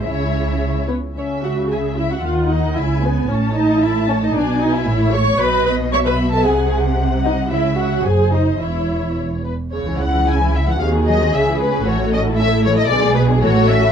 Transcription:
<<
  \new Staff \with { instrumentName = "Violin section" } { \time 2/4 \key cis \minor \tempo 4 = 113 cis''4. r8 | e''4 e''4 | fis''4 gis''4 | a''4 a''4 |
gis''4 cis''4 | dis''4 e''4 | ges''2 | e''4 bis'4 |
cis''4. b'8 | cis''8 fis''8 gis''8 e''16 fis''16 | eis''8 ees''8 e''8 b'8 | cis''8 dis''8 e''8 cis''16 dis''16 |
d''8 b'8 cis''8 e''8 | }
  \new Staff \with { instrumentName = "Violin section" } { \time 2/4 \key cis \minor e''4. b'8 | cis''8 fis''8 gis''8 e''16 fis''16 | eis''8 dis''8 e''8 b'8 | cis''8 dis''8 e''8 cis''16 dis''16 |
d''8 dis''16 e''8. cis'''8 | b''8 b''8 cis'''16 b''8 a''16 | gis''8 r4 ees''8 | e''8 fis''8 gis''8 dis''8 |
e''4 r4 | r4 e'4 | gis'2 | fis'4 e'4 |
gis'4 fis'4 | }
  \new Staff \with { instrumentName = "Viola section" } { \time 2/4 \key cis \minor << { e'4. b8 | cis'8 fis'8 gis'8 e'16 fis'16 | eis'8 dis'8 e'8 b8 | cis'8 dis'8 e'8 cis'16 dis'16 |
d'8 dis'16 e'8. cis''8 | b'8 b'8 cis''16 b'8 a'16 | gis'8 r4 ees'8 | e'8 fis'8 gis'8 dis'8 |
e'4 r4 | e'2 | ges'4 gis'4 | a'2 |
gis'4 a'4 | } \\ { gis4. r8 | r2 | r2 | r2 |
r2 | r2 | r2 | r2 |
r2 | cis16 e16 gis16 e16 cis16 e16 gis16 e16 | c16 ees16 ges16 c'16 cis16 e16 gis16 cis'16 | e16 a16 cis'16 e'16 cis'16 a16 e16 a16 |
d16 gis16 b16 d'16 e16 a16 cis'16 e'16 | } >> }
  \new Staff \with { instrumentName = "Cello section" } { \clef bass \time 2/4 \key cis \minor cis4. r8 | cis2 | dis4 cis4 | a,2 |
b,4 a,4 | b,2 | c2 | cis4 fis,4 |
e,4. r8 | cis2 | ees4 cis4 | a,2 |
b,4 a,4 | }
  \new Staff \with { instrumentName = "Double bass section" } { \clef bass \time 2/4 \key cis \minor cis,4. r8 | cis,2 | dis,4 cis,4 | a,,2 |
b,,4 a,,4 | b,,2 | c,2 | cis,4 fis,,4 |
e,,4. r8 | cis,2 | ees,4 cis,4 | a,,2 |
b,,4 a,,4 | }
>>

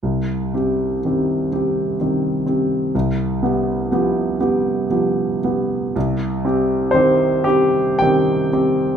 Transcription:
\new Staff \with { instrumentName = "Grand piano" } { \time 3/4 \key c \minor \tempo 4 = 60 << { r2. | r2. | r4 c''8 g'8 g''4 | } \\ { c,8 <c' g'>8 <ees c' g'>8 <c' g'>8 <ees c' g'>8 <c' g'>8 | c,8 <b g'>8 <f b g'>8 <b g'>8 <f b g'>8 <b g'>8 | c,8 <c' g'>8 <ees c' g'>8 c'8 <ees c' g'>8 <c' g'>8 | } >> }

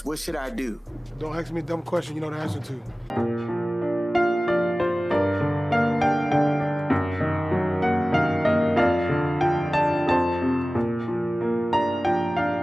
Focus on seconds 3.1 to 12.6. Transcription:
<<
  \new Staff \with { instrumentName = "Upright piano" } { \time 3/4 \key bes \major \tempo 4 = 94 << { r4. f''8 d''8 c''8 | d''4 f''8 g''8 g''8. r16 | r4. ges''8 f''8 ees''8 | f''4 g''8 a''8 a''8. r16 |
r4. bes''8 g''8 f''8 | } \\ { r2. | bes'4. r4. | r2. | d''4. r8 c''4 |
r2. | } >> }
  \new Staff \with { instrumentName = "Upright piano" } { \clef bass \time 3/4 \key bes \major bes,8 f8 d'8 f'8 f8 f'8 | g,8 d8 bes8 d'8 d8 d'8 | ges,8 ees8 ges8 bes8 ees8 bes8 | f,8 d8 f8 d'8 f,8 c8 |
bes,8 f8 bes8 d'8 f8 d'8 | }
>>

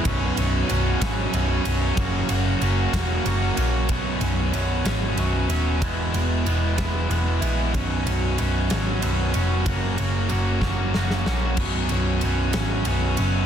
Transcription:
<<
  \new Staff \with { instrumentName = "Distorted electric guitar" } { \clef bass \time 6/8 \key fis \mixolydian \tempo 4. = 62 <b,, fis, b, fis cis'>8 <b, fis cis'>8 <fis, b, fis cis'>8 <b,, fis, b, fis cis'>8 <fis, b, fis cis'>4 | <fis, cis fis ais cis' fis'>8 <fis ais cis' fis'>8 <fis ais cis' fis'>8 <fis, cis fis ais cis' fis'>8 <fis ais cis' fis'>4 | <b,, fis, b, fis cis'>8 <b, fis cis'>8 <fis, b, fis cis'>8 <b, fis cis'>8 <fis, b, fis cis'>8 <b, fis cis'>8 | <e, b, e gis b e'>8 <e gis b e'>8 <e gis b e'>8 <e gis b e'>8 <e gis b e'>8 <e gis b e'>8 |
<b,, fis, b, fis cis'>8 <b, fis cis'>8 <fis, b, fis cis'>8 <b, fis cis'>8 <fis, b, fis cis'>8 <b, fis cis'>8 | <fis, cis fis ais cis' fis'>8 <fis ais cis' fis'>8 <fis ais cis' fis'>8 <fis ais cis' fis'>8 <fis ais cis' fis'>8 <fis ais cis' fis'>8 | <b,, fis, b, fis cis'>8 <b, fis cis'>8 <fis, b, fis cis'>8 <b, fis cis'>8 <fis, b, fis cis'>8 <b, fis cis'>8 | }
  \new Staff \with { instrumentName = "Overdriven electric guitar" } { \clef bass \time 6/8 \key fis \mixolydian <b,, fis, b, fis cis'>8 <b, fis cis'>8 <fis, b, fis cis'>8 <b, fis cis'>8 <fis, b, fis cis'>8 <b, fis cis'>8 | <fis, cis fis ais cis' fis'>8 <fis ais cis' fis'>8 <fis ais cis' fis'>8 <fis ais cis' fis'>8 <fis ais cis' fis'>8 <fis ais cis' fis'>8 | <b,, fis, b, fis cis'>8 <b, fis cis'>8 <fis, b, fis cis'>8 <b, fis cis'>8 <fis, b, fis cis'>8 <b, fis cis'>8 | <e, b, e gis b e'>8 <e gis b e'>8 <e gis b e'>8 <e gis b e'>8 <e gis b e'>8 <e gis b e'>8 |
<b,, fis, b, fis cis'>8 <b, fis cis'>8 <fis, b, fis cis'>8 <b, fis cis'>8 <fis, b, fis cis'>8 <b, fis cis'>8 | <fis, cis fis ais cis' fis'>8 <fis ais cis' fis'>8 <fis ais cis' fis'>8 <fis ais cis' fis'>8 <fis ais cis' fis'>8 <fis ais cis' fis'>8 | <b,, fis, b, fis cis'>8 <b, fis cis'>8 <fis, b, fis cis'>8 <b, fis cis'>8 <fis, b, fis cis'>8 <b, fis cis'>8 | }
  \new Staff \with { instrumentName = "Picked electric bass" } { \clef bass \time 6/8 \key fis \mixolydian b,,,8 b,,,8 b,,,8 gis,,8 b,,,8 b,,,8 | fis,,8 fis,,8 fis,,8 e,,8 fis,,8 ais,,8 | b,,,8 b,,,8 b,,,8 gis,,8 b,,,8 dis,,8 | e,,8 e,,8 e,,8 e,,8 e,,8 ais,,8 |
b,,,8 b,,,8 b,,,8 gis,,8 b,,,8 eis,,8 | fis,,8 fis,,8 fis,,8 fis,,8 fis,,8 ais,,8 | b,,,8 b,,,8 b,,,8 gis,,8 b,,,8 fis,,8 | }
  \new DrumStaff \with { instrumentName = "Drums" } \drummode { \time 6/8 <bd cymr>8 cymr8 cymr8 <bd cymr sn>8 cymr8 cymr8 | <bd cymr>8 cymr8 cymr8 <bd cymr sn>8 cymr8 cymr8 | <bd cymr>8 cymr8 cymr8 <cymr sn>8 cymr8 cymr8 | <bd cymr>8 cymr8 cymr8 <bd cymr sn>8 cymr8 cymr8 |
<bd cymr>8 cymr8 cymr8 <cymr sn>8 cymr8 cymr8 | <bd cymr>8 cymr8 cymr8 <bd sn>8 sn16 sn16 sn8 | <cymc bd>8 cymr8 cymr8 <cymr sn>8 cymr8 cymr8 | }
>>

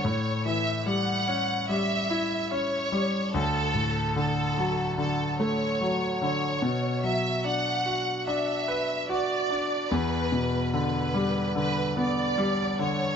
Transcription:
<<
  \new Staff \with { instrumentName = "Violin section" } { \time 4/4 \key b \minor \tempo 4 = 73 cis''8 e''8 fis''4 e''4 cis''4 | a'4 a'4 a'8 cis''4 cis''8~ | cis''8 e''8 fis''4 e''4 d''4 | b'4 b'4 b'8 d''4 cis''8 | }
  \new Staff \with { instrumentName = "Grand piano" } { \clef bass \time 4/4 \key b \minor a,8 e8 g8 cis'8 g8 e'8 cis'8 g8 | d,8 a,8 d8 fis8 d8 a8 fis8 d8 | b,8 fis8 d'8 fis'8 d'8 b'8 fis'8 d'8 | e,8 b,8 d8 g8 d8 b8 g8 d8 | }
>>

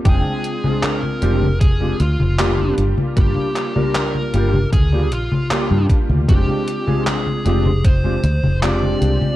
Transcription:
<<
  \new Staff \with { instrumentName = "Lead electric guitar" } { \time 4/4 \key f \dorian \tempo 4 = 77 aes'4 bes'4 aes'8 f'4 r8 | g'4 bes'4 aes'8 f'4 r8 | g'4 aes'4 c''4 d''4 | }
  \new Staff \with { instrumentName = "Electric grand piano" } { \time 4/4 \key f \dorian <aes c' d' f' g''>8. <aes c' d' f' aes'>8. <aes c' d' f' g'>16 r8 <aes c' d' f' g'>16 r8 <g bes d' f' g'>4 | <g bes d' f' g'>8. <g bes d' f' bes'>8. <g bes d' f' g'>16 r8 <g bes d' f' g'>16 r8 <g bes d' f' g'>4 | <aes c' d' f' g'>8. <aes c' d' f' aes'>8. <aes c' d' f' g'>16 r8 <aes c' d' f' g'>16 r8 <aes c' d' f' g'>4 | }
  \new Staff \with { instrumentName = "Fingered electric bass" } { \clef bass \time 4/4 \key f \dorian f,,16 r4 r16 f,,4 d,16 f,,8. g,,16 r16 | g,,16 r4 r16 g,,8 d,8 bes,,16 r8 g,16 r16 d,16 | f,,16 r4 r16 f,,4 d,16 f,,8. c,16 r16 | }
  \new DrumStaff \with { instrumentName = "Drums" } \drummode { \time 4/4 <cgho hh bd>16 cgho16 hh16 cgho16 <hc cgho hh>16 cgho16 hh16 cgho16 <cgho hh bd>16 cgho16 hh16 cgho16 <hc cgho hh>16 cgho16 hh16 cgho16 | <cgho hh bd>16 cgho16 <hc hh>16 cgho16 <hc cgho hh>16 cgho16 hh16 cgho16 <cgho hh bd>16 cgho16 hh16 cgho16 <hc cgho hh>16 cgho16 <hh bd>16 cgho16 | <cgho hh bd>16 cgho16 hh16 cgho16 <hc cgho hh>16 cgho16 hh16 cgho16 <cgho hh bd>16 cgho16 hh16 cgho16 <hc cgho hh>16 cgho16 hh16 cgho16 | }
>>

